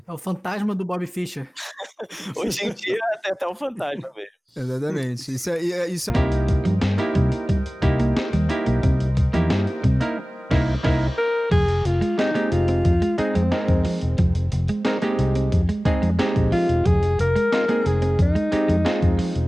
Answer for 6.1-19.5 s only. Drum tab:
CC |----------------|----------x-x---|x---------------|----------------|
HH |xxxxxxxxxxxxxxxx|xxxxxxxx--------|xxxxxxxxxxxxxxox|xxxxxxxxxxxxxxox|
SD |----o-------o---|----o-----o-o---|----o-------o---|----o-------o---|
BD |o-o---o-o-o-----|o-o---o---o-o---|o-------o----o--|o-------o-o--o--|

CC |----------------|
HH |xxxxxxxxxxxxxxox|
SD |----o-------o---|
BD |o-------o----o--|